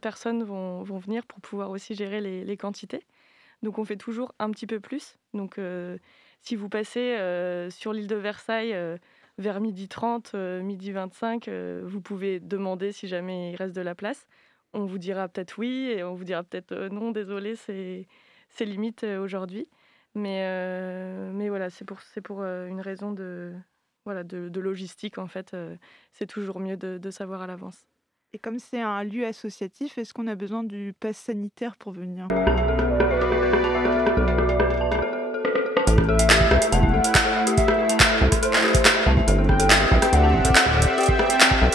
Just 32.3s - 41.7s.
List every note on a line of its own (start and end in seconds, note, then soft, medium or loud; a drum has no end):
32.30 32.45 F#1 medium
32.30 32.47 F#3 medium
32.30 32.47 C#4 medium
32.30 32.47 G#4 medium
32.30 32.47 A#4 medium
32.30 32.91 E5 loud
32.36 32.45 E5 medium
32.47 34.15 B1 medium
32.47 35.02 B3 medium
32.47 32.56 A5 medium
32.47 cross-stick medium
32.58 32.66 E5 medium
32.58 closed hi-hat soft
32.68 32.77 A4 medium
32.76 35.02 F#4 medium
32.76 32.88 A4 medium
32.76 35.02 B4 medium
32.76 cross-stick medium
32.76 closed hi-hat medium
32.89 35.02 D5 medium
32.89 33.12 D5 medium
33.00 33.05 A4 loud
33.00 cross-stick medium
33.11 33.74 B4 medium
33.11 33.16 E5 medium
33.21 33.31 F#4 loud
33.21 closed hi-hat medium
33.32 33.37 E5 medium
33.32 cross-stick medium
33.43 33.51 B4 medium
33.53 33.62 E5 medium
33.53 cross-stick medium
33.64 33.73 A5 medium
33.64 closed hi-hat medium
33.75 33.83 E5 medium
33.75 34.19 E5 loud
33.85 33.94 A4 medium
33.85 cross-stick soft
33.85 closed hi-hat soft
33.92 34.05 A4 medium
33.92 closed hi-hat soft
33.99 closed hi-hat soft
34.06 cross-stick medium
34.06 closed hi-hat medium
34.17 35.02 B1 medium
34.17 34.22 A4 loud
34.17 35.02 D5 loud
34.28 34.33 E5 medium
34.28 closed hi-hat soft
34.38 34.48 F#4 loud
34.38 cross-stick medium
34.49 34.54 E5 medium
34.49 closed hi-hat medium
34.60 34.68 B4 medium
34.60 cross-stick medium
34.70 34.79 E5 medium
34.70 closed hi-hat soft
34.74 closed hi-hat soft
34.77 34.90 A5 medium
34.77 closed hi-hat soft
34.92 35.00 E5 medium
34.92 cross-stick medium
34.92 closed hi-hat medium
34.95 cross-stick soft
34.99 35.11 A4 medium
34.99 cross-stick soft
35.13 35.22 A4 medium
35.34 35.43 A4 medium
35.45 35.50 A4 medium
35.45 cross-stick medium
35.55 35.64 A4 medium
35.55 cross-stick medium
35.66 35.75 A4 medium
35.77 35.85 A5 medium
35.77 cross-stick medium
35.87 36.46 A1 loud
35.87 39.28 A3 medium
35.87 35.96 A4 medium
35.87 closed hi-hat medium
35.98 kick loud
35.98 cross-stick medium
36.03 40.64 E4 medium
36.09 36.14 A4 loud
36.09 36.74 E5 loud
36.19 36.24 E5 medium
36.19 closed hi-hat medium
36.30 36.40 G4 loud
36.30 clap loud
36.30 closed hi-hat medium
36.41 36.46 E5 medium
36.41 kick loud
36.51 36.59 C2 medium
36.51 36.60 B4 medium
36.51 cross-stick medium
36.62 36.71 E5 medium
36.62 closed hi-hat medium
36.72 36.95 E1 loud
36.72 37.57 F#5 loud
36.72 36.81 A5 medium
36.72 closed hi-hat medium
36.83 36.92 E5 medium
36.83 kick loud
36.94 37.01 A1 medium
36.94 37.02 A4 medium
37.04 37.13 A4 medium
37.04 closed hi-hat medium
37.15 kick loud
37.15 cross-stick medium
37.15 clap loud
37.15 closed hi-hat medium
37.26 37.31 A4 loud
37.36 37.41 E5 medium
37.47 37.57 G4 loud
37.47 closed hi-hat medium
37.58 37.63 E5 medium
37.58 38.17 E5 loud
37.58 kick loud
37.58 closed hi-hat medium
37.68 37.77 B4 medium
37.68 cross-stick medium
37.79 37.88 E5 medium
37.89 37.98 A5 medium
37.89 closed hi-hat medium
38.00 38.09 E5 medium
38.00 kick loud
38.00 clap loud
38.00 closed hi-hat medium
38.11 38.19 A4 medium
38.21 38.29 C2 medium
38.21 38.30 A4 medium
38.32 kick loud
38.32 cross-stick medium
38.32 closed hi-hat medium
38.43 38.48 A4 loud
38.43 39.02 C5 medium
38.43 closed hi-hat medium
38.53 38.59 E5 medium
38.53 clap medium
38.56 clap soft
38.59 clap soft
38.61 38.74 G4 loud
38.61 clap soft
38.64 clap soft
38.67 clap soft
38.69 clap soft
38.72 38.80 E5 medium
38.72 kick loud
38.72 clap soft
38.72 closed hi-hat medium
38.85 38.94 B4 medium
38.85 cross-stick medium
38.85 clap loud
38.85 closed hi-hat medium
38.96 39.05 E5 medium
39.06 39.21 C2 medium
39.06 39.15 A5 medium
39.17 39.26 E5 medium
39.17 kick loud
39.28 39.86 G1 loud
39.28 41.75 C4 medium
39.28 39.36 A4 medium
39.28 closed hi-hat medium
39.38 41.75 G4 medium
39.38 39.47 A4 medium
39.49 40.14 G5 medium
39.49 kick loud
39.49 cross-stick medium
39.60 39.65 A4 loud
39.60 closed hi-hat medium
39.68 41.75 D5 medium
39.68 39.76 E5 medium
39.68 clap loud
39.68 closed hi-hat medium
39.81 39.91 G4 loud
39.89 39.99 B1 medium
39.89 41.75 E5 medium
39.89 39.97 E5 medium
39.89 kick loud
40.02 40.11 B4 medium
40.02 cross-stick medium
40.02 closed hi-hat medium
40.13 40.36 D2 loud
40.13 40.22 E5 medium
40.13 40.99 F#5 loud
40.13 closed hi-hat medium
40.23 40.32 A5 medium
40.34 40.42 G1 medium
40.34 40.43 E5 medium
40.34 kick medium
40.39 kick medium
40.45 40.53 A4 medium
40.45 kick medium
40.45 closed hi-hat medium
40.50 kick loud
40.55 40.64 A4 medium
40.55 clap loud
40.55 closed hi-hat medium
40.66 kick soft
40.66 cross-stick soft
40.69 kick medium
40.71 kick medium
40.74 kick medium
40.77 40.82 A4 loud
40.77 kick medium
40.79 kick medium
40.82 kick medium
40.82 closed hi-hat medium
40.85 40.93 E5 medium
40.85 kick loud
40.98 41.08 G4 loud
40.98 41.62 G5 loud
40.98 closed hi-hat soft
41.01 closed hi-hat soft
41.03 closed hi-hat soft
41.06 41.14 E5 medium
41.06 kick loud
41.06 closed hi-hat soft
41.19 41.28 B4 medium
41.19 cross-stick medium
41.30 41.39 E5 medium
41.30 closed hi-hat medium
41.41 41.49 A5 medium
41.41 clap loud
41.41 closed hi-hat medium
41.51 41.60 E5 medium
41.51 kick loud
41.62 41.69 B1 medium
41.62 41.71 A4 medium